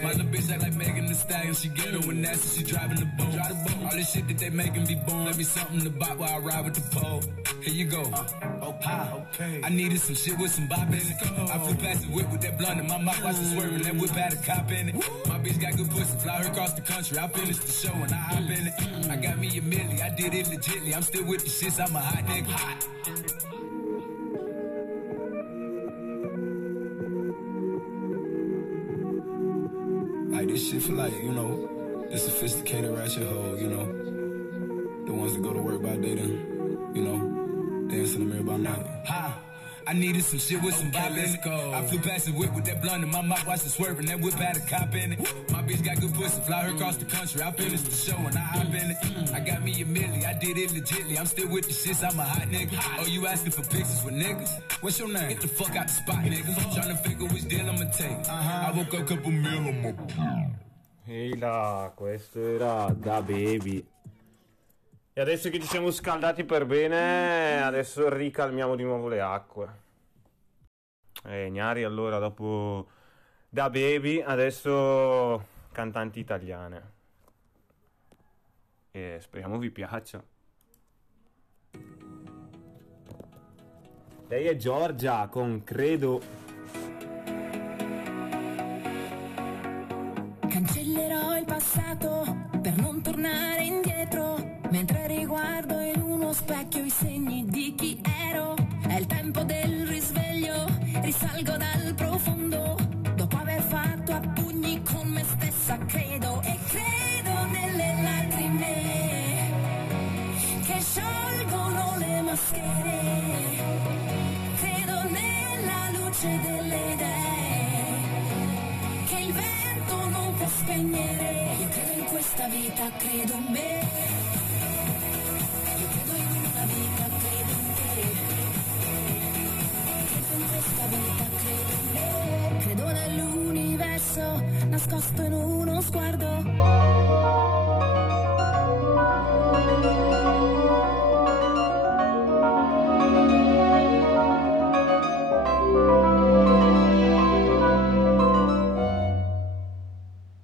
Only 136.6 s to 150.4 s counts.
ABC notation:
X:1
M:3/4
L:1/16
Q:1/4=104
K:D#m
V:1 name="Violin"
d' d z6 d' f d' z | e' e z6 e' b e' z | e' e z6 e' b e' z | z d z6 d' f d' z |
z d z6 d' f d' z | z =e z6 =e' b e' z | z =e z6 =e' b e' z | f2 z8 z2 |]
V:2 name="Vibraphone"
f z A d f z d f c z e c | f z B =d f z d f c z e c | f z B =d f z d f c z e c | f z A d f z d f c z e c |
f z A d f z d f c z e c | =e z =G =c e z c e B z =d B | =e z =G =c e z c e B z =d B | d2 z8 z2 |]
V:3 name="Clean electric guitar"
F c z D A E z D c D z E | F c z =D B E z D c D z E | F c z =D B E z D c D z E | F c z D A E z D c D z2 |
F c z D A E z D c D z2 | =G =c z =D B =E z D c D z2 | =G =c z =D B =E z D c D z2 | E2 z8 z2 |]
V:4 name="Violin section"
[EA]8- [EA]3 z | [CB]12- | [CB]8- [CB]3 z | [CF]12- |
[CF]8- [CF]3 z | [B,=E]12- | [B,=E]8- [B,E]3 z | z12 |]
V:5 name="Double bass section" clef=bass
F,,12 | B,,,12- | B,,,12 | D,,12- |
D,,12 | =C,,12- | =C,,12 | F,,2 z8 z2 |]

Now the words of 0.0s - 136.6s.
My little bitch act like Megan Thee Stallion. She get her with nasty. She driving the boat. Drive the boat. All this shit that they making be born. Let me something to buy while I ride with the pole. Here you go. Uh, okay. okay. I needed some shit with some bop in it. I flew past the whip with that blunt in my mouth. Watched it swerving. That whip had a cop in it. My bitch got good pussy. Fly her across the country. I finished the show and I hop in it. I got me a milli. I did it legitly. I'm still with the shits. I'm a hot nigga. Hot. Shit for like, you know, the sophisticated ratchet hoe, you know. The ones that go to work by day then, you know, dance in the mirror by night. Ha! I needed some shit with some okay, bop in it. Go. I flew past the whip with that blunt in my mouth, watched it swerving. That whip had a cop in it. My bitch got good pussy, fly her across the country. I finished the show and I hop in it. I got me a milli, I did it legitly. I'm still with the shits, I'm a hot nigga. Oh, you asking for pictures with niggas? What's your name? Get the fuck out the spot, nigga. Trying to figure which deal I'ma take. Uh-huh. I woke up couple meal on my Ehi là, questo era Da Baby. E adesso che ci siamo scaldati per bene, adesso ricalmiamo di nuovo le acque. E Gnari, allora, dopo Da Baby, adesso cantanti italiane. E speriamo vi piaccia. Lei è Giorgia con Credo. Nell'universo nascosto in uno sguardo,